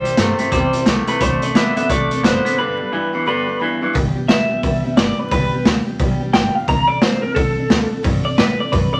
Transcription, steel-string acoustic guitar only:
0.04 C4 E4 G4
0.17 G3 C4 E4 G4
0.39 C4 E4 G4
0.52 C3 G3 C4 E4 G4
0.73 C4 E4 G4
0.86 G3 C4 G4
1.08 C4 E4 G4
1.20 D3 F#3 C4 D4 A4
1.41 C4 D4 A4
1.54 F#3 C4 D4
1.76 C4 D4 A4
1.88 D3 F#3 C4 D4 A4
2.10 C4 D4 A4
2.23 F#3 C4 D4
2.44 C4 D4 A4
2.57 G2 D3 G3 B3 D4 G4
2.79 G3 B3 D4 G4
2.92 G3 B3 D4 G4
3.13 G3 B3 D4 G4
3.26 G2 D3 G3 B3 D4 G4
3.46 G3 B3 D4 G4
3.59 G3 B3 D4 G4
3.81 G3 B3 D4 G4
3.93 G2 D3 G3 B3 D4 G4
4.15 G3 B3 D4 G4
4.28 G3 B3 D4 G4
4.49 G3 B3 D4 G4
4.63 G2 D3 G3 B3 D4 G4
4.84 G3 B3 D4 G4
4.97 G3 B3 G4
5.18 G3 B3 D4 G4
5.31 G2 D3 G3 B3 D4 G4
5.52 G3 B3 D4 G4
5.65 G3 B3 D4 G4
5.86 G3 B3 D4 G4
5.99 G2 D3 G3 B3 D4 G4
6.21 G3 B3 D4 G4
6.33 G3 D4
6.54 G3 B3 D4 G4
6.67 D3 F#3 C4 D4 A4
6.89 C4 D4 A4
7.02 F#3 C4 D4 A4
7.22 C4 D4 A4
7.35 D3 F#3 C4 D4 A4
7.57 C4 D4 A4
7.69 F#3 C4 D4
7.90 C4 D4 A4
8.03 D3 F#3 C4 D4 A4
8.24 C4 D4 A4
8.37 F#3 D4
8.59 C4 D4 A4
8.71 D3 F#3 C4 D4 A4
8.92 C4 D4 A4

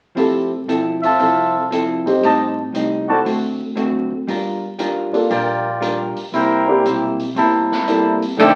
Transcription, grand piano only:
0.16 C4 E4 G4 A4
2.06 C4 D#4 G4 C5
3.08 C4 E4 F#4 A4
5.13 A#3 D4 F4 A4
6.67 A#3 D4 E4 G4
7.87 A#3 D4 E4 A4

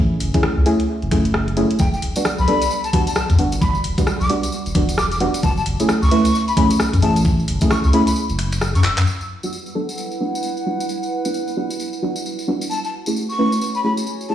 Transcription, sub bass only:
Already playing: A1
0.20 F#1
0.57 C#2
1.02 F#1
1.80 E1
2.02 E1
2.39 B1
3.30 E2
3.39 G1
3.84 E1
4.21 B1
4.66 E1
5.43 F#1
5.66 F#1
6.02 C#2
6.93 F#2
7.02 A1
7.48 F#1
7.84 C#2
8.30 F#1
8.75 F#2
8.84 E1
8.98 F#2

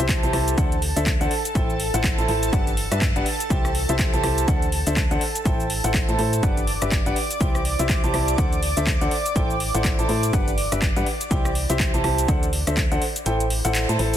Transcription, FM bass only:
0.00 C2
0.23 C2
0.33 C2
0.58 D2
0.96 D2
1.21 D2
1.55 A1
1.94 A1
2.18 A1
2.28 A1
2.53 G1
2.92 G2
3.16 G1
3.50 C2
3.89 C2
4.14 C2
4.24 C2
4.48 D2
4.87 D2
5.11 D2
5.45 A1
5.84 A1
6.09 A2
6.19 A2
6.43 G1
6.82 G1
7.06 G1
7.41 C2
7.79 C2
8.04 C2
8.14 C2
8.38 D2
8.77 D2
9.01 D2
9.36 A1
9.75 A1
9.99 A1
10.09 A2
10.33 G1
10.72 G1
10.96 G2
11.31 C2
11.70 C2
11.94 C2
12.04 C2
12.28 D2
12.67 D2
12.92 D2
13.26 A1
13.65 A1
13.89 A2
13.99 A1

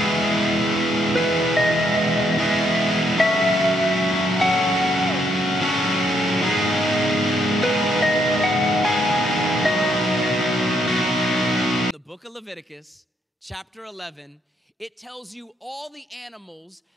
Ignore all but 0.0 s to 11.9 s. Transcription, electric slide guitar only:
1.16 B4
1.57 D#5
3.20 E5
4.41 F#5
7.63 B4
8.02 D#5
8.43 F#5
8.85 G#5
9.65 D#5

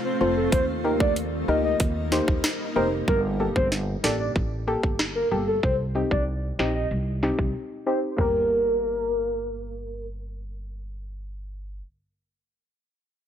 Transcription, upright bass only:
0.21 F1
0.52 D#2
1.48 D2
1.80 D#2
2.28 D#2
2.76 F1
3.08 G1
3.56 G1
4.04 A1
4.36 A1
4.83 G1
5.31 G1
5.63 C2
6.11 C2
6.59 A#1
6.91 C2
7.39 C2
8.18 G1

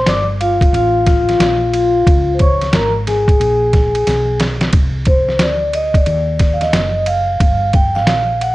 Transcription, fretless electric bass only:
0.06 G1
0.73 A1
1.39 A#1
2.06 C#2
2.73 G#1
3.40 A#1
4.07 B1
4.73 C2
5.39 D2
6.07 D#2
6.73 F#1
7.40 G1
8.06 A#1

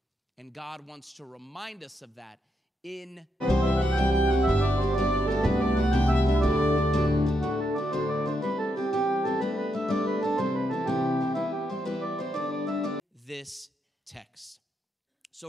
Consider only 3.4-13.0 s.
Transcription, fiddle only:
Already playing: B4
3.49 C5
3.67 E5
3.82 F#5
3.98 G5
4.14 G5
4.30 F#5
4.47 E5
4.65 D5
4.96 D5
5.28 A4
5.44 B4
5.61 D5
5.79 F#5
5.93 G5
6.14 E5
6.28 E5
6.43 D5

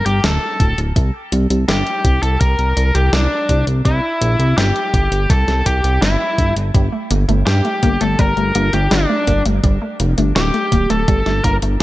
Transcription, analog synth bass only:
0.06 G1
0.24 D1
0.60 D1
0.78 D1
0.96 C2
1.32 C2
1.50 C2
1.68 G1
2.05 C2
2.23 C2
2.41 C2
2.59 C2
2.77 C2
2.95 C2
3.13 C2
3.49 C2
3.67 C2
3.85 C2
4.21 A#1
4.39 C2
4.57 G1
4.94 G1
5.12 G1
5.30 C2
5.48 C2
5.66 C2
5.84 C2
6.02 G1
6.38 G1
6.56 G1
6.74 G1
7.11 G1
7.29 G1
7.47 G2
7.83 G1
8.01 G1
8.19 G1
8.37 G1
8.55 G1
8.73 G1
8.91 G1
9.27 G1
9.46 G1
9.64 G1
10.00 F1
10.18 G1
10.36 D1
10.72 D1
10.90 D1
11.08 G1
11.26 G1
11.44 G1
11.62 G1

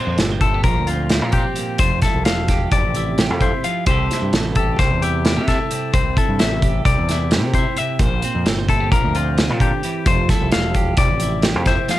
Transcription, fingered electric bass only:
0.07 F2
0.18 G1
0.63 A#1
0.76 D2
1.22 A#2
1.79 F1
2.14 C2
2.26 E1
2.72 F1
2.84 A1
3.31 F2
3.87 C2
4.22 G2
4.33 A1
4.79 C2
4.91 E2
5.37 C3
5.94 C2
6.29 G2
6.41 A1
6.85 C2
6.98 E2
7.44 C3
8.00 A#1
8.35 F2
8.47 G1
8.91 A#1
9.04 D2
9.50 A#2
10.06 F1
10.41 C2
10.53 E1
10.98 F1
11.11 A1
11.56 F2

